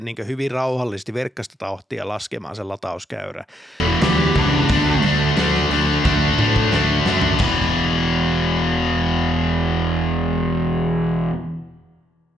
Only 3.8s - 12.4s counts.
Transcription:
3.80 3.94 E1 medium
3.80 4.02 E2 medium
3.80 4.02 B2 medium
3.80 4.03 E3 medium
3.88 4.03 E4 medium
4.01 4.28 D2 medium
4.01 4.35 E2 medium
4.01 4.36 B2 medium
4.01 4.36 E3 medium
4.01 4.36 G4 medium
4.01 snare medium
4.01 open hi-hat medium
4.35 4.63 C#2 medium
4.35 4.67 E2 medium
4.35 4.68 B2 medium
4.35 4.68 E3 medium
4.35 5.03 D4 medium
4.35 kick medium
4.35 open hi-hat soft
4.69 4.96 D2 medium
4.69 5.04 D3 medium
4.69 5.05 A3 medium
4.69 5.06 D4 medium
4.69 kick loud
4.69 open hi-hat medium
5.03 5.30 D2 medium
5.03 5.37 D3 medium
5.03 5.37 A3 medium
5.03 open hi-hat soft
5.07 5.39 D4 medium
5.37 5.64 D2 medium
5.37 5.71 D3 medium
5.37 5.72 A3 medium
5.37 5.73 D4 medium
5.37 snare medium
5.37 open hi-hat medium
5.55 snare soft
5.71 5.97 D2 medium
5.71 6.04 D3 medium
5.71 6.04 A3 medium
5.71 6.05 D4 medium
5.71 open hi-hat soft
6.05 6.32 D2 medium
6.05 6.39 D3 medium
6.05 6.40 A3 medium
6.05 6.40 D4 loud
6.05 kick loud
6.05 snare soft
6.38 6.66 A2 medium
6.38 6.73 D3 medium
6.38 6.73 A3 medium
6.38 6.74 D4 medium
6.38 mid tom medium
6.56 kick medium
6.72 6.99 D2 medium
6.72 7.06 D3 medium
6.72 7.07 A3 medium
6.72 7.08 D4 medium
6.72 snare medium
7.05 7.32 F#2 medium
7.05 7.39 D3 medium
7.05 7.39 A3 medium
7.05 7.39 D4 medium
7.05 snare medium
7.21 floor tom medium
7.39 11.29 E1 medium
7.39 11.32 E2 medium
7.39 11.35 B2 medium
7.39 kick medium
7.39 crash medium
7.43 11.36 E3 medium

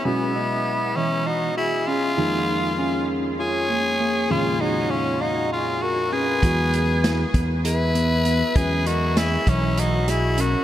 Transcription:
0.05 2.14 B2 medium
0.05 2.14 F#3 soft
0.05 2.14 G#3 medium
0.05 0.98 B3 medium
0.05 2.14 B3 medium
0.05 0.31 C#4 medium
0.05 0.96 E4 medium
0.36 0.88 D#5 medium
0.96 1.49 E3 medium
0.96 1.28 C#4 medium
0.96 1.29 E4 medium
1.27 1.57 D#4 medium
1.27 1.57 F#4 medium
1.57 1.89 E4 medium
1.57 1.83 F#4 medium
1.57 1.88 G#4 medium
1.87 2.14 C#4 medium
1.87 3.12 F4 medium
1.87 3.12 G#4 medium
2.17 4.26 F2 medium
2.17 4.26 D#3 soft
2.17 4.26 F3 medium
2.17 4.26 G#3 medium
2.17 4.27 A#3 medium
2.17 2.70 D#4 medium
2.79 3.31 C#4 medium
3.40 3.66 F4 medium
3.40 4.33 G#4 medium
3.40 4.32 C#5 medium
3.70 3.96 A#3 medium
4.00 4.26 A#3 medium
4.30 6.39 F2 medium
4.30 6.39 A#2 medium
4.30 6.39 C#3 medium
4.30 6.39 D#3 medium
4.30 6.39 G#3 medium
4.30 4.57 C#4 medium
4.30 4.62 F4 medium
4.30 4.63 G#4 medium
4.61 4.92 D#4 medium
4.61 5.13 D#4 medium
4.61 4.93 F#4 medium
4.91 5.23 C#4 medium
4.91 5.23 F4 medium
5.21 5.52 D#4 medium
5.21 5.52 F#4 medium
5.21 5.74 F5 medium
5.52 5.83 F4 medium
5.52 5.85 G#4 medium
5.82 6.14 F#4 medium
5.82 6.09 F#4 medium
5.82 6.15 A#4 medium
6.12 6.39 C#4 medium
6.12 7.38 G#4 medium
6.12 7.38 B4 medium
6.43 7.24 E2 medium
6.43 8.52 E3 medium
6.43 8.52 F#3 soft
6.43 8.52 G#3 medium
6.43 8.52 B3 medium
6.43 6.96 F#4 medium
6.43 kick loud
6.43 closed hi-hat medium
6.73 closed hi-hat medium
7.04 7.56 E4 medium
7.04 snare loud
7.04 closed hi-hat medium
7.34 8.42 E2 medium
7.34 kick medium
7.34 closed hi-hat medium
7.65 7.91 G#4 medium
7.65 8.58 B4 medium
7.65 8.59 E5 medium
7.65 closed hi-hat medium
7.95 8.21 B3 medium
7.95 closed hi-hat medium
8.25 8.52 B3 medium
8.25 closed hi-hat medium
8.55 9.36 E2 medium
8.55 10.63 E3 medium
8.55 10.63 F#3 medium
8.55 10.63 G#3 medium
8.55 10.63 B3 medium
8.55 8.82 C#4 medium
8.55 8.88 G#4 medium
8.55 8.89 B4 medium
8.55 kick medium
8.55 closed hi-hat medium
8.86 9.20 F#4 medium
8.86 9.20 A#4 medium
8.86 9.39 D#5 medium
8.86 closed hi-hat medium
9.17 9.50 E4 medium
9.17 9.50 G#4 medium
9.17 snare loud
9.17 closed hi-hat medium
9.47 10.55 B1 medium
9.47 10.00 E3 medium
9.47 9.81 C#4 medium
9.47 9.80 E4 medium
9.47 kick medium
9.47 closed hi-hat medium
9.77 10.11 D#4 medium
9.77 10.10 F#4 medium
9.77 closed hi-hat medium
10.08 10.42 E4 medium
10.08 10.34 F#4 medium
10.08 10.42 G#4 medium
10.08 snare soft
10.08 closed hi-hat medium
10.37 10.63 C#4 medium
10.37 10.63 F#4 medium
10.37 10.63 A#4 medium
10.37 closed hi-hat medium

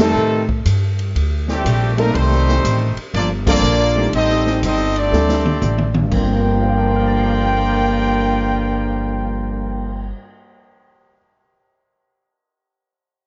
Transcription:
0.00 0.15 F2 medium
0.00 0.46 C3 loud
0.00 0.46 D#3 loud
0.00 0.14 G3 medium
0.00 0.46 G3 medium
0.00 0.14 A3 medium
0.00 0.46 A3 loud
0.00 0.14 C4 medium
0.00 0.46 C4 loud
0.00 0.15 D#4 medium
0.00 0.46 D#4 loud
0.00 0.15 A4 medium
0.00 0.46 A4 loud
0.15 0.64 A2 medium
0.49 kick medium
0.66 1.14 G2 medium
0.66 kick soft
0.66 hi-hat pedal medium
0.66 ride medium
0.99 ride medium
1.15 1.63 D2 medium
1.15 kick soft
1.15 ride medium
1.47 1.94 A2 medium
1.47 1.94 C3 medium
1.47 1.94 G3 medium
1.47 1.95 A3 medium
1.47 1.95 C4 medium
1.47 1.95 G4 loud
1.47 snare soft
1.65 2.13 A#1 loud
1.65 kick soft
1.65 hi-hat pedal medium
1.65 ride medium
1.96 2.60 G3 medium
1.96 2.15 G3 medium
1.96 2.61 A3 medium
1.96 2.14 A#3 medium
1.96 2.61 C4 medium
1.96 2.15 C4 medium
1.96 2.61 D#4 medium
1.96 2.14 D#4 medium
1.96 2.61 A4 medium
1.96 2.15 A#4 medium
1.96 ride medium
2.13 2.63 C2 medium
2.13 2.96 D#3 medium
2.13 2.96 G3 medium
2.13 2.97 A3 loud
2.13 2.96 C4 medium
2.13 2.97 D#4 medium
2.13 2.97 G4 loud
2.13 2.97 C5 loud
2.13 kick soft
2.13 ride medium
2.32 snare soft
2.49 snare medium
2.64 2.95 A1 loud
2.64 kick soft
2.64 hi-hat pedal medium
2.64 ride medium
2.96 muted upright bass stroke soft
2.96 ride medium
3.14 3.62 G1 loud
3.14 3.29 F3 loud
3.14 3.29 A#3 medium
3.14 3.29 A#3 loud
3.14 3.29 D4 medium
3.14 3.29 F4 medium
3.14 3.30 A4 medium
3.14 3.30 D5 loud
3.14 kick soft
3.14 ride medium
3.46 4.09 F3 medium
3.46 3.62 G3 medium
3.46 3.62 A#3 medium
3.46 4.09 A#3 loud
3.46 4.10 A#3 loud
3.46 3.62 C4 medium
3.46 4.09 D4 loud
3.46 3.62 F4 medium
3.46 4.10 F4 loud
3.46 3.62 A4 medium
3.46 4.10 A4 loud
3.46 4.10 D5 loud
3.46 kick medium
3.46 crash loud
3.63 4.11 A#1 medium
3.63 hi-hat pedal medium
3.95 4.11 G3 medium
3.95 4.11 A3 medium
3.95 4.11 C4 medium
3.95 4.12 D#4 medium
3.95 4.12 G4 medium
4.13 4.61 A1 medium
4.13 4.60 G3 medium
4.13 4.60 C4 loud
4.13 4.61 C4 medium
4.13 4.60 D#4 medium
4.13 4.60 G4 loud
4.13 4.60 A4 loud
4.13 4.60 D#5 loud
4.13 kick soft
4.13 ride medium
4.30 snare soft
4.46 snare soft
4.63 5.11 G1 medium
4.63 4.94 G3 medium
4.63 4.94 C4 loud
4.63 4.94 D#4 medium
4.63 4.94 G4 medium
4.63 4.94 A4 medium
4.63 4.94 D#5 loud
4.63 kick soft
4.63 hi-hat pedal medium
4.63 ride medium
4.96 5.96 G3 medium
4.96 5.96 A3 medium
4.96 5.96 C4 medium
4.96 5.96 D4 medium
4.96 5.96 G4 medium
4.96 5.96 A4 medium
4.96 5.96 D5 medium
4.96 ride medium
5.12 5.61 D2 medium
5.12 5.42 G3 medium
5.12 5.42 A3 soft
5.12 5.42 C4 medium
5.12 5.42 D4 medium
5.12 5.42 A4 medium
5.12 snare medium
5.29 snare medium
5.46 high tom medium
5.62 6.10 A1 loud
5.62 hi-hat pedal medium
5.62 high tom medium
5.78 high tom medium
5.94 high tom loud
6.00 10.03 G2 medium
6.05 10.08 G3 medium
6.10 10.11 G1 medium
6.10 10.11 G2 loud
6.10 10.11 D3 medium
6.10 10.11 F3 medium
6.10 10.14 A#3 medium
6.10 10.11 A#3 medium
6.10 10.12 F4 medium
6.10 10.11 A#4 medium
6.10 10.12 D5 medium
6.10 10.12 G5 medium
6.10 kick medium
6.10 crash medium
6.15 10.18 C4 medium
6.20 10.23 F4 medium
6.25 10.28 A#4 medium
6.45 cymbal swell soft
6.62 10.61 C5 soft
6.69 10.68 F5 soft
6.77 10.76 A5 soft
6.87 10.86 C6 soft
6.96 10.95 F6 soft
7.07 11.06 A6 soft
7.18 11.18 C7 soft

